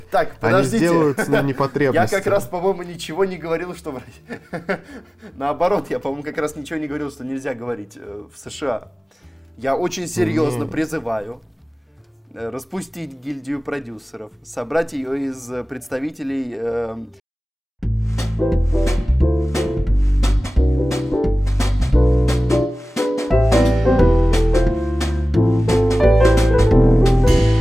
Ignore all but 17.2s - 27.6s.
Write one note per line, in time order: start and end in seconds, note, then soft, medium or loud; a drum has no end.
17.83 18.48 A1 medium
17.83 brush sweep soft
18.18 snare soft
18.18 hi-hat pedal soft
18.39 18.50 E4 medium
18.39 18.50 G4 medium
18.39 18.51 B4 medium
18.39 18.51 C5 medium
18.52 18.94 E1 medium
18.52 brush sweep soft
18.72 18.84 E4 soft
18.72 18.85 G4 soft
18.72 18.85 B4 soft
18.72 18.85 D5 medium
18.86 snare soft
18.86 hi-hat pedal soft
18.98 19.07 A1 soft
19.08 19.19 C2 medium
19.20 19.63 D2 medium
19.20 19.39 E4 soft
19.20 19.40 F4 soft
19.20 19.40 A4 soft
19.20 19.40 C5 medium
19.20 brush sweep soft
19.54 19.74 E4 soft
19.54 19.74 F4 soft
19.54 19.74 A4 soft
19.54 19.74 C5 soft
19.54 snare soft
19.54 hi-hat pedal soft
19.66 19.76 C2 soft
19.77 19.86 F#1 medium
19.87 20.39 G1 medium
19.87 brush sweep soft
20.23 snare soft
20.23 hi-hat pedal soft
20.44 muted upright bass stroke soft
20.44 snare soft
20.56 21.08 C2 medium
20.56 20.76 C#4 soft
20.56 20.76 D#4 soft
20.56 20.76 F#4 soft
20.56 20.77 A#4 soft
20.56 brush sweep soft
20.77 21.08 D4 soft
20.77 21.08 E4 soft
20.77 21.08 G4 soft
20.77 21.08 B4 soft
20.91 snare soft
20.91 hi-hat pedal soft
21.11 21.23 D4 medium
21.11 21.24 E4 medium
21.11 21.24 G4 medium
21.11 21.24 A4 medium
21.11 muted upright bass stroke soft
21.24 21.76 G1 medium
21.24 brush sweep soft
21.46 snare soft
21.60 snare soft
21.60 hi-hat pedal soft
21.80 21.92 C2 medium
21.80 snare soft
21.92 22.58 B1 medium
21.92 22.45 D4 medium
21.92 22.45 F4 medium
21.92 22.45 A4 medium
21.92 22.46 B4 medium
21.92 brush sweep soft
22.28 snare soft
22.28 hi-hat pedal soft
22.49 22.61 E3 medium
22.49 22.61 D4 medium
22.49 22.61 F4 medium
22.49 22.62 G#4 medium
22.49 22.62 D5 medium
22.49 snare soft
22.62 brush sweep soft
22.96 23.29 D4 soft
22.96 23.29 G#4 medium
22.96 23.32 B4 medium
22.96 snare soft
22.96 hi-hat pedal soft
23.17 snare soft
23.30 23.95 A1 medium
23.30 23.51 G4 medium
23.30 23.84 C5 medium
23.30 23.50 E5 medium
23.30 brush sweep soft
23.51 23.63 G3 medium
23.51 23.64 B3 medium
23.51 23.64 C4 medium
23.51 23.64 E4 medium
23.51 23.86 G4 medium
23.51 23.97 B4 medium
23.51 23.87 D5 medium
23.51 snare medium
23.51 ride medium
23.65 hi-hat pedal soft
23.84 23.97 G3 medium
23.84 23.97 B3 medium
23.84 23.97 C4 medium
23.84 23.98 G4 medium
23.84 23.99 C5 medium
23.98 24.64 E1 medium
23.98 24.53 E4 medium
23.98 24.64 G4 medium
23.98 24.30 B4 medium
23.98 brush sweep soft
24.32 24.54 A4 medium
24.32 snare medium
24.32 hi-hat pedal medium
24.53 25.19 E4 medium
24.53 25.18 F4 medium
24.53 25.18 C5 medium
24.53 snare soft
24.66 25.31 D2 medium
24.66 brush sweep soft
25.00 snare medium
25.00 hi-hat pedal soft
25.34 25.66 A1 medium
25.34 25.54 F3 medium
25.34 25.54 A3 medium
25.34 25.54 C4 medium
25.34 25.55 E4 medium
25.34 brush sweep soft
25.68 26.01 G#1 medium
25.68 26.01 C4 medium
25.68 26.01 F4 medium
25.68 26.03 A4 medium
25.68 snare medium
25.68 hi-hat pedal medium
25.90 snare soft
26.00 26.55 A1 medium
26.00 26.22 G4 medium
26.00 26.52 B4 medium
26.00 26.23 D5 loud
26.00 brush sweep soft
26.20 26.69 E4 medium
26.20 26.88 G4 medium
26.20 26.52 C5 loud
26.24 snare soft
26.37 snare medium
26.37 hi-hat pedal soft
26.50 26.57 A4 medium
26.50 26.58 B4 medium
26.58 26.70 G#1 medium
26.58 snare soft
26.66 27.00 A4 medium
26.71 27.36 E1 medium
26.71 26.90 G3 medium
26.71 26.91 B3 medium
26.71 27.35 C4 medium
26.71 27.26 E4 medium
26.71 brush sweep soft
27.02 27.25 G4 medium
27.02 snare medium
27.02 hi-hat pedal soft
27.23 27.61 B4 medium
27.23 kick medium
27.23 ride medium
27.28 27.61 E4 medium
27.28 27.61 G4 medium
27.38 27.61 A1 medium
27.38 brush sweep soft